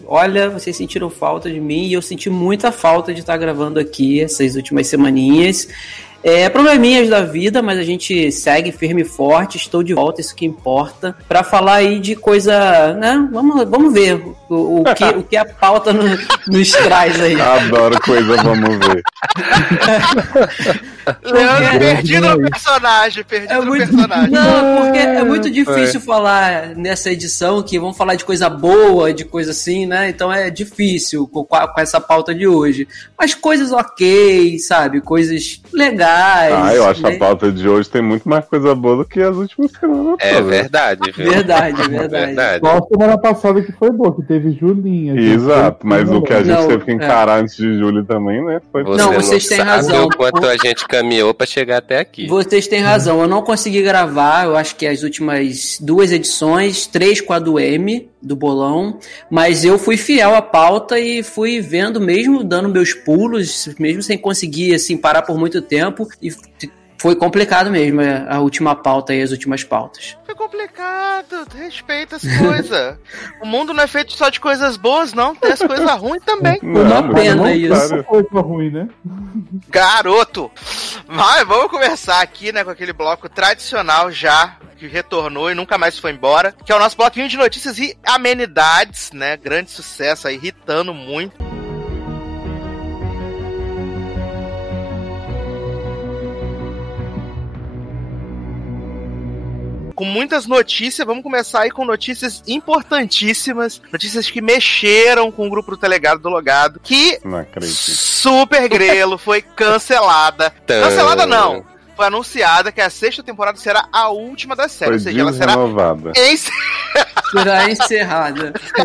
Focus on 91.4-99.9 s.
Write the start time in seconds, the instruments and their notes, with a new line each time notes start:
Already playing: detuned saw bass D#1, analog synth pad F#3 D#4 F#4 A#4, viola section F#4, violin section F#5 A#5
91.50 cello section D#2, analog synth bass D#3, synth arpeggio sound A#3, viola section D#4, french horn section G#4
91.69 cello section D#2, analog synth bass D#3, viola section A#3, synth arpeggio sound A#3
91.88 analog synth bass D#2, cello section D#2, synth arpeggio sound D#3, viola section F#3, french horn section D#4, taiko
92.07 cello section D#2, analog synth bass D#3, synth arpeggio sound A#3, viola section D#4
92.26 analog synth bass D#2
92.44 cello section D#2, analog synth bass D#2, synth arpeggio sound D#3, viola section F#3
92.63 cello section D#2, analog synth bass D#2, synth arpeggio sound F#3, viola section D#4
92.82 analog synth bass D#2
93.00 detuned saw bass F#1, analog synth bass F#2, cello section F#2, viola section F#3 F#4, analog synth pad F#3 C#4 F#4, synth arpeggio sound F#3, french horn section F#4, violin section F#5, taiko
93.20 cello section F#2, analog synth bass F#3, viola section C#4, synth arpeggio sound C#4
93.38 cello section F#2, analog synth bass F#2, viola section A#3, synth arpeggio sound F#4
93.57 cello section F#2, analog synth bass F#2, viola section F#3, synth arpeggio sound F#3, taiko
93.76 cello section F#2, analog synth bass F#3, viola section C#4, synth arpeggio sound C#4
93.95 cello section F#2, analog synth bass F#3, viola section A#3, synth arpeggio sound C#4
94.14 cello section F#2, analog synth bass F#2, viola section F#3, synth arpeggio sound F#3, french horn section C#5, taiko
94.32 cello section F#2, analog synth bass F#3, viola section C#4, synth arpeggio sound C#4
94.52 analog synth bass F#2
94.70 cello section F#2, analog synth bass F#2, viola section F#3, synth arpeggio sound F#3
94.90 cello section F#2, analog synth bass F#2, synth arpeggio sound A#3, viola section C#4
95.08 analog synth bass F#2
95.27 detuned saw bass B1, analog synth bass B2, cello section B2, viola section F#3, synth arpeggio sound B3, analog synth pad D4 B4, french horn section B4, violin section B5, taiko
95.46 cello section B2, analog synth bass B3, viola section D4, synth arpeggio sound F#4
95.65 cello section B2, analog synth bass B2, viola section B3, synth arpeggio sound B4
95.83 analog synth bass B2, cello section B2, viola section F#3, synth arpeggio sound B3, taiko
96.02 cello section B2, analog synth bass B3, viola section D4, synth arpeggio sound F#4
96.21 cello section B2, analog synth bass B3, viola section B3, synth arpeggio sound F#4
96.41 cello section B2, analog synth bass B2, viola section F#3, synth arpeggio sound B3, taiko
96.59 cello section B2, analog synth bass B3, viola section D4, synth arpeggio sound F#4
96.79 analog synth bass B2
96.97 cello section B2, analog synth bass B2, viola section F#3, synth arpeggio sound B3, taiko low-mid
97.16 cello section B2, analog synth bass B2, viola section D4, synth arpeggio sound D4, taiko high
97.35 analog synth bass B2, taiko low
97.54 detuned saw bass B1, tuba B1, double bass section B1, cello section B2, analog synth bass B2, french horn section F#3 D4, analog synth pad F#3 D4 F#4 B4, synth arpeggio sound B3, viola section F#4, violin section B4 D5, taiko, impact
97.74 analog synth bass B2, synth arpeggio sound D4
97.93 analog synth bass B2, synth arpeggio sound B4
98.11 analog synth bass B2, synth arpeggio sound B3
98.31 analog synth bass B3
98.49 analog synth bass B2, synth arpeggio sound B4
98.67 analog synth bass B2, synth arpeggio sound B3
98.87 analog synth bass B3
99.05 analog synth bass B2, synth arpeggio sound B4
99.24 analog synth bass B2, synth arpeggio sound B3, taiko
99.43 analog synth bass B2, synth arpeggio sound B4
99.62 analog synth bass B2, synth arpeggio sound B4
99.80 detuned saw bass D#1, cello section D#2, tuba D#2, analog synth bass D#2, double bass section D#2, synth arpeggio sound D#3, french horn section A#3 F#4, analog synth pad D#4 A#4, violin section A#4 D#5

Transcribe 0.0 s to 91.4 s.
Olha, vocês sentiram falta de mim e eu senti muita falta de estar gravando aqui essas últimas semaninhas. É, probleminhas da vida, mas a gente segue firme e forte. Estou de volta, isso que importa. Pra falar aí de coisa, né? Vamos, vamos ver o, o que, o que a pauta no- nos traz aí. Adoro coisa, vamos ver. Leandro perdido no personagem, perdido É no muito, personagem. não, porque é muito difícil falar nessa edição que vamos falar de coisa boa, de coisa assim, né? Então é difícil com, com essa pauta de hoje. Mas coisas ok, sabe? Coisas legais. Ah, eu acho né? a pauta de hoje tem muito mais coisa boa do que as últimas semanas. É todas. verdade, viu? Verdade, verdade. Só a semana passada que foi boa, que teve Julinha. Exato, mas o que a gente Não, teve que encarar antes de julho também, né? Foi Você Não, não, vocês têm razão. o quanto a gente caminhou pra chegar até aqui. Vocês têm razão, eu não consegui gravar, eu acho que as últimas duas edições, três com a do M, do bolão, mas eu fui fiel à pauta e fui vendo, mesmo dando meus pulos, mesmo sem conseguir assim parar por muito tempo, e foi complicado mesmo é, a última pauta e as últimas pautas. Foi complicado, respeita as coisas. o mundo não é feito só de coisas boas, não. Tem as coisas ruins também. Muito pena bom, isso. cara. Coisa ruim, né? Garoto! Mas vamos começar aqui, né, com aquele bloco tradicional já, que retornou e nunca mais foi embora, que é o nosso bloquinho de notícias e amenidades, né? Grande sucesso aí, irritando muito.